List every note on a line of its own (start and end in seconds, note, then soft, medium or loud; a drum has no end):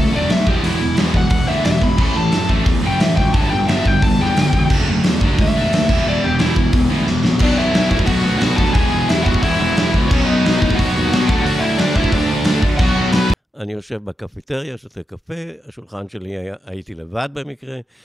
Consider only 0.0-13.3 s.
0.00 0.11 D3 medium
0.00 0.26 D3 medium
0.00 0.12 F#3 medium
0.00 0.11 A3 medium
0.00 0.12 A3 medium
0.00 0.28 A3 medium
0.00 0.29 D4 medium
0.00 0.12 A4 medium
0.13 0.26 E1 loud
0.13 0.29 D3 medium
0.13 0.29 F#3 medium
0.13 0.29 A3 loud
0.13 0.29 D4 loud
0.13 0.30 D4 loud
0.13 0.31 D5 medium
0.28 0.43 B1 medium
0.28 0.45 D3 medium
0.28 0.46 F#3 medium
0.28 0.46 A3 medium
0.28 0.46 D4 medium
0.28 0.47 E5 medium
0.28 snare loud
0.28 open hi-hat medium
0.46 0.60 E1 medium
0.46 0.94 E2 medium
0.46 0.96 B2 medium
0.46 0.62 E3 loud
0.46 0.98 E3 loud
0.46 0.63 G#3 loud
0.46 0.64 B3 loud
0.46 0.65 G4 medium
0.46 kick medium
0.63 0.76 E1 loud
0.63 0.80 E2 medium
0.63 0.80 B2 loud
0.63 0.79 E3 medium
0.63 0.80 E3 loud
0.63 0.79 G#3 medium
0.63 0.80 B3 loud
0.63 0.97 E4 loud
0.63 open hi-hat medium
0.80 0.94 E1 medium
0.80 0.96 E2 medium
0.80 0.96 B2 medium
0.80 0.96 E3 medium
0.80 0.96 G#3 medium
0.96 1.11 E1 loud
0.96 1.47 E2 medium
0.96 1.47 B2 medium
0.96 1.46 E3 medium
0.96 1.14 E3 medium
0.96 1.14 G#3 medium
0.96 1.15 B3 medium
0.96 snare loud
0.96 open hi-hat medium
1.14 1.28 E1 medium
1.14 1.29 E2 medium
1.14 1.29 B2 medium
1.14 1.30 E3 medium
1.14 1.30 G#3 medium
1.14 1.48 F#5 medium
1.14 kick medium
1.30 1.44 E1 loud
1.30 1.46 E2 medium
1.30 1.46 B2 medium
1.30 1.47 E3 medium
1.30 1.47 G#3 medium
1.30 kick loud
1.30 open hi-hat medium
1.47 1.62 D2 loud
1.47 1.82 E2 medium
1.47 1.82 B2 medium
1.47 1.81 E3 medium
1.47 1.64 E3 loud
1.47 1.64 G#3 medium
1.47 1.65 B3 loud
1.47 1.64 E5 loud
1.65 1.78 E1 medium
1.65 1.80 E2 medium
1.65 1.81 B2 loud
1.65 1.80 E3 medium
1.65 1.81 G#3 medium
1.65 1.82 E5 medium
1.65 snare loud
1.65 open hi-hat medium
1.81 1.95 E1 medium
1.81 1.97 E2 medium
1.81 1.97 B2 medium
1.81 1.97 E3 medium
1.81 1.98 G#3 medium
1.81 1.99 B5 medium
1.81 kick medium
1.97 2.12 A1 medium
1.97 2.14 A2 medium
1.97 2.49 A2 medium
1.97 2.15 E3 loud
1.97 2.49 E3 loud
1.97 2.15 A3 loud
1.97 2.47 A3 loud
1.97 2.17 B5 medium
1.97 kick loud
1.97 crash loud
2.15 2.29 A1 medium
2.15 2.31 A2 medium
2.15 2.31 E3 medium
2.15 2.50 A5 medium
2.32 2.47 F#2 medium
2.32 2.48 A2 medium
2.32 2.48 E3 medium
2.32 2.48 E3 loud
2.32 snare loud
2.32 open hi-hat medium
2.48 2.63 A1 medium
2.48 2.66 A2 medium
2.48 2.98 A2 medium
2.48 3.00 E3 medium
2.48 2.66 E3 medium
2.48 2.99 A3 medium
2.48 2.67 A3 loud
2.48 kick medium
2.66 2.79 E2 medium
2.66 2.82 A2 medium
2.66 2.83 A2 medium
2.66 2.82 E3 loud
2.66 2.83 E3 medium
2.66 kick loud
2.66 open hi-hat medium
2.83 2.96 F#1 medium
2.83 3.00 A2 medium
2.83 3.00 E3 loud
2.83 3.00 E3 medium
2.83 3.00 A3 loud
2.83 3.01 A3 loud
2.87 3.00 G5 loud
2.99 3.13 D2 loud
2.99 3.33 A2 medium
2.99 3.17 A2 medium
2.99 3.34 E3 medium
2.99 3.17 E3 medium
2.99 3.35 A3 medium
2.99 3.16 E5 medium
2.99 snare loud
2.99 open hi-hat medium
3.16 3.31 C#2 medium
3.16 3.33 A2 medium
3.16 3.34 A2 medium
3.16 3.33 E3 medium
3.16 3.34 E3 medium
3.16 3.33 G5 loud
3.16 kick medium
3.33 3.47 G1 loud
3.33 3.84 G2 medium
3.33 3.85 D3 loud
3.33 3.51 G3 loud
3.33 3.51 B3 loud
3.33 3.52 D4 loud
3.33 3.50 A5 medium
3.33 kick loud
3.33 open hi-hat medium
3.37 3.85 G3 loud
3.50 3.65 G1 medium
3.50 3.67 G2 medium
3.50 3.67 D3 medium
3.50 3.68 G3 medium
3.50 3.68 B3 medium
3.50 3.67 G5 medium
3.68 3.81 G1 medium
3.68 3.84 G2 loud
3.68 3.85 D3 loud
3.68 3.85 G3 loud
3.68 3.85 G3 medium
3.68 3.86 B3 loud
3.68 3.86 D4 loud
3.68 3.87 E5 medium
3.68 snare loud
3.68 open hi-hat medium
3.85 3.98 G1 medium
3.85 4.34 G2 medium
3.85 4.36 D3 medium
3.85 4.36 G3 medium
3.85 4.02 G3 medium
3.85 4.02 B3 medium
3.85 4.03 G5 medium
3.85 kick medium
4.02 4.16 G1 loud
4.02 4.19 G2 medium
4.02 4.19 D3 medium
4.02 4.19 G3 medium
4.02 4.19 B3 medium
4.02 4.19 A5 loud
4.02 kick loud
4.02 open hi-hat medium
4.19 4.32 E2 loud
4.19 4.36 G2 loud
4.19 4.36 D3 medium
4.19 4.37 G3 medium
4.19 4.37 G3 loud
4.19 4.37 B3 medium
4.19 4.70 G5 loud
4.23 4.37 D4 loud
4.35 4.50 G1 medium
4.35 4.69 G2 medium
4.35 4.69 D3 medium
4.35 4.71 G3 medium
4.35 snare loud
4.35 open hi-hat medium
4.39 4.53 G3 medium
4.39 4.54 B3 medium
4.53 4.66 E1 medium
4.53 4.69 G2 medium
4.53 4.69 D3 medium
4.53 4.71 G3 medium
4.53 4.71 B3 medium
4.53 kick medium
4.70 4.84 F#1 medium
4.70 5.20 D3 loud
4.70 4.88 F#3 medium
4.70 5.21 A3 loud
4.70 5.21 D4 loud
4.70 4.88 D4 loud
4.70 kick loud
4.70 crash loud
4.74 4.88 A3 loud
4.88 5.01 F#1 loud
4.88 5.04 D3 medium
4.88 5.04 F#3 medium
4.88 5.04 A3 medium
5.04 5.19 E2 loud
5.04 5.21 D3 medium
5.04 5.21 F#3 medium
5.04 5.21 A3 medium
5.04 snare loud
5.04 open hi-hat medium
5.21 5.34 F#1 loud
5.21 5.37 F#3 loud
5.21 5.38 A3 loud
5.21 5.73 A3 medium
5.21 5.72 D4 loud
5.21 5.38 D4 loud
5.21 kick medium
5.25 5.71 D3 medium
5.38 5.51 C#2 loud
5.38 5.54 D3 medium
5.38 5.54 F#3 medium
5.38 5.54 A3 medium
5.38 5.55 A3 medium
5.38 6.06 E5 loud
5.38 kick loud
5.38 open hi-hat medium
5.56 5.69 E1 medium
5.56 5.72 D3 loud
5.56 5.71 F#3 medium
5.56 5.71 A3 medium
5.56 5.72 A3 medium
5.56 5.73 D4 medium
5.56 5.73 D4 loud
5.72 5.86 D#2 medium
5.72 5.88 D3 medium
5.72 5.88 F#3 medium
5.72 5.88 A3 medium
5.72 5.89 A3 medium
5.72 5.90 D4 medium
5.72 snare loud
5.72 open hi-hat medium
5.89 6.02 E1 medium
5.89 6.38 E2 medium
5.89 6.40 B2 loud
5.89 6.05 E3 loud
5.89 6.40 E3 loud
5.89 6.06 B3 loud
5.89 6.05 E4 loud
5.89 kick loud
5.89 crash loud
6.06 6.20 E1 medium
6.06 6.23 E2 medium
6.06 6.23 B2 loud
6.06 6.21 E3 medium
6.06 6.23 E3 loud
6.06 6.21 B3 loud
6.06 6.23 E4 loud
6.06 6.24 D5 medium
6.22 6.37 E1 medium
6.22 6.39 E2 medium
6.22 6.39 B2 medium
6.22 6.38 E3 medium
6.22 6.38 B3 medium
6.22 6.40 G4 medium
6.39 6.54 E1 loud
6.39 6.90 E2 medium
6.39 6.91 B2 medium
6.39 6.55 E3 loud
6.39 6.56 B3 medium
6.39 6.73 E4 medium
6.39 6.57 E4 loud
6.39 snare loud
6.39 open hi-hat medium
6.43 6.90 E3 medium
6.56 6.70 E1 loud
6.56 6.71 E2 medium
6.56 6.71 B2 medium
6.56 6.72 E3 medium
6.56 6.72 B3 loud
6.56 kick medium
6.72 6.86 E1 medium
6.72 6.88 E2 medium
6.72 6.88 B2 medium
6.72 6.89 E3 medium
6.72 6.89 B3 medium
6.72 kick loud
6.72 open hi-hat medium
6.90 7.04 D2 medium
6.90 7.06 E2 medium
6.90 7.25 B2 medium
6.90 7.06 E3 medium
6.90 7.24 E3 medium
6.90 7.06 B3 loud
6.90 7.07 E4 medium
6.94 7.25 E2 medium
7.07 7.21 E1 loud
7.07 7.23 E2 medium
7.07 7.23 B2 medium
7.07 7.23 E3 medium
7.07 7.23 B3 medium
7.07 snare medium
7.23 7.37 A#1 medium
7.23 7.40 E2 medium
7.23 7.39 B2 medium
7.23 7.40 E3 medium
7.23 7.40 B3 medium
7.23 snare medium
7.39 7.72 B1 loud
7.39 8.58 B2 loud
7.39 7.56 B2 loud
7.39 8.59 F#3 loud
7.39 7.56 F#3 loud
7.39 7.56 B3 loud
7.39 8.59 B3 loud
7.39 7.58 D4 medium
7.39 7.58 D5 medium
7.39 kick loud
7.39 crash loud
7.43 8.57 D4 loud
7.56 7.72 B2 loud
7.56 7.73 F#3 medium
7.56 7.74 B3 loud
7.56 7.90 E4 medium
7.56 7.89 E5 medium
7.73 7.90 B1 loud
7.73 7.90 B2 medium
7.73 7.90 F#3 medium
7.73 7.90 B3 medium
7.73 snare loud
7.73 open hi-hat medium
7.90 8.07 A2 loud
7.90 8.06 B2 loud
7.90 8.06 F#3 loud
7.90 8.08 B3 loud
7.90 7.96 E4 medium
7.90 7.95 E5 loud
7.90 kick medium
7.99 kick medium
8.06 8.24 B1 medium
8.06 8.24 B2 medium
8.06 8.23 F#3 medium
8.06 8.24 B3 medium
8.06 8.38 F#4 medium
8.06 8.37 F#5 medium
8.06 kick loud
8.06 open hi-hat medium
8.24 8.40 D2 loud
8.24 8.39 B2 medium
8.24 8.40 F#3 medium
8.24 8.41 B3 loud
8.38 8.57 B1 loud
8.38 8.56 B2 medium
8.38 8.56 F#3 medium
8.38 8.56 B3 loud
8.38 8.57 F#4 medium
8.38 8.56 F#5 medium
8.38 snare loud
8.38 open hi-hat medium
8.56 8.75 D2 loud
8.56 8.73 B2 medium
8.56 8.74 F#3 medium
8.56 10.13 B3 loud
8.56 8.77 B3 medium
8.56 8.75 D4 medium
8.56 8.74 A4 medium
8.56 8.73 A5 medium
8.56 kick medium
8.61 8.75 B2 medium
8.61 8.76 F#3 medium
8.73 8.91 E1 loud
8.73 8.91 E2 loud
8.73 8.91 B2 loud
8.73 8.90 E3 loud
8.73 9.93 E3 medium
8.73 9.93 G#3 medium
8.73 9.07 G#4 medium
8.73 9.08 G#5 medium
8.73 kick loud
8.73 open hi-hat medium
8.78 9.93 B3 loud
8.78 9.91 E4 loud
8.91 9.08 E1 medium
8.91 9.08 E2 medium
8.91 9.09 B2 medium
8.91 9.09 E3 loud
9.09 9.25 E1 medium
9.09 9.26 E2 medium
9.09 9.25 B2 medium
9.09 9.25 E3 medium
9.09 9.26 E4 medium
9.09 9.23 E5 medium
9.09 snare loud
9.09 open hi-hat medium
9.23 9.42 E1 medium
9.23 9.43 B2 loud
9.23 9.44 E3 loud
9.23 9.41 F#4 medium
9.23 9.42 F#5 medium
9.23 kick medium
9.27 9.42 E2 loud
9.34 kick medium
9.42 9.59 E1 loud
9.42 9.60 E2 loud
9.42 9.58 B2 medium
9.42 9.58 E3 loud
9.42 9.91 E4 medium
9.42 9.90 E5 medium
9.42 kick loud
9.42 open hi-hat medium
9.59 9.76 E1 loud
9.59 9.76 E2 medium
9.59 9.77 B2 medium
9.59 9.77 E3 loud
9.77 9.93 E1 medium
9.77 9.95 E2 medium
9.77 9.94 B2 loud
9.77 9.93 E3 loud
9.77 snare loud
9.77 open hi-hat medium
9.92 10.10 C#2 medium
9.92 10.11 B2 medium
9.92 10.10 E3 loud
9.92 10.09 E3 medium
9.92 10.10 G#3 medium
9.92 10.10 B3 medium
9.92 10.09 E4 medium
9.92 kick medium
9.96 10.11 E2 medium
10.08 10.42 B1 loud
10.08 11.27 B2 loud
10.08 11.31 F#3 loud
10.08 11.28 B3 medium
10.08 10.27 C#4 medium
10.08 10.24 C#5 medium
10.08 kick loud
10.08 crash loud
10.13 10.28 B2 medium
10.13 10.28 F#3 loud
10.13 10.27 B3 loud
10.13 11.29 D#4 loud
10.25 10.45 F#3 medium
10.25 10.45 B3 loud
10.25 10.59 D#4 medium
10.25 10.57 D#5 medium
10.29 10.44 B2 medium
10.45 10.61 B1 loud
10.45 10.61 B2 medium
10.45 10.62 F#3 medium
10.45 10.60 B3 loud
10.45 snare loud
10.45 open hi-hat medium
10.58 10.78 A2 medium
10.58 10.79 F#3 loud
10.58 10.79 B3 loud
10.58 10.77 D#4 medium
10.58 10.77 D#5 loud
10.58 kick loud
10.63 10.78 B2 loud
10.70 kick medium
10.75 11.09 F#4 medium
10.75 11.07 F#5 loud
10.75 kick loud
10.79 10.94 B1 loud
10.79 10.95 B2 medium
10.79 10.96 F#3 loud
10.79 10.94 B3 loud
10.79 open hi-hat medium
10.95 11.11 D#2 loud
10.95 11.11 B2 medium
10.95 11.13 F#3 medium
10.95 11.12 B3 loud
11.09 11.27 B1 medium
11.09 11.28 B2 medium
11.09 11.28 F#4 medium
11.09 11.28 F#5 loud
11.09 open hi-hat medium
11.13 11.30 F#3 medium
11.13 11.29 B3 loud
11.13 snare loud
11.25 11.44 A4 medium
11.25 11.44 A5 loud
11.29 11.45 D2 medium
11.29 11.46 D3 loud
11.29 12.45 D3 medium
11.29 12.47 F#3 loud
11.29 11.46 A3 loud
11.29 12.47 A3 loud
11.29 11.45 D4 loud
11.29 kick loud
11.33 12.48 D4 loud
11.41 11.61 D2 loud
11.41 11.61 F#4 medium
11.41 11.59 F#5 loud
11.46 11.61 D3 loud
11.46 11.62 A3 loud
11.46 11.63 D4 loud
11.46 open hi-hat medium
11.59 11.78 D2 loud
11.59 11.79 D3 medium
11.59 11.79 A3 loud
11.59 11.78 E5 medium
11.63 11.79 D4 loud
11.63 11.79 E4 medium
11.78 11.94 D2 loud
11.78 11.93 D3 medium
11.78 11.94 A3 medium
11.78 11.95 D4 loud
11.78 11.95 D4 medium
11.78 11.96 D5 medium
11.78 snare loud
11.78 open hi-hat medium
11.94 12.12 D2 medium
11.94 12.12 D3 loud
11.94 12.10 A3 loud
11.94 12.10 D4 loud
11.94 12.13 E5 medium
11.94 kick medium
11.99 12.13 E4 medium
12.04 kick medium
12.11 12.28 D2 loud
12.11 12.28 D3 medium
12.11 12.28 A3 medium
12.11 12.29 D4 loud
12.11 12.61 D4 medium
12.11 12.63 D5 loud
12.11 kick loud
12.11 open hi-hat medium
12.29 12.45 D2 loud
12.29 12.45 D3 loud
12.29 12.44 A3 loud
12.29 12.44 D4 loud
12.45 12.62 D2 medium
12.45 12.60 D3 medium
12.45 12.62 D3 medium
12.45 12.63 F#3 medium
12.45 12.61 A3 medium
12.45 12.62 D4 loud
12.45 snare loud
12.45 open hi-hat medium
12.50 12.64 A3 medium
12.50 12.64 D4 medium
12.62 12.78 D3 medium
12.62 12.79 D3 medium
12.62 12.79 A3 loud
12.62 12.79 D4 loud
12.62 kick medium
12.77 13.11 B1 loud
12.77 12.96 B2 loud
12.77 13.34 B2 medium
12.77 12.95 F#3 loud
12.77 12.95 B3 loud
12.77 13.12 F#4 medium
12.77 13.10 F#5 loud
12.77 kick loud
12.77 crash loud
12.82 13.34 F#3 loud
12.82 13.34 B3 loud
12.82 13.34 D4 loud
12.96 13.11 B2 medium
12.96 13.11 F#3 loud
12.96 13.13 B3 medium
13.12 13.29 B1 medium
13.12 13.30 B2 medium
13.12 13.30 F#3 medium
13.12 13.31 B3 medium
13.12 13.27 B5 loud
13.12 snare loud
13.12 open hi-hat medium
13.16 13.31 B4 medium
13.28 13.34 A2 medium
13.28 13.34 B5 loud
13.28 kick medium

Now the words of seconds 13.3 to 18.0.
אני יושב בקפיטריה, שותה קפה, השולחן שלי, היה, הייתי לבד במקרה,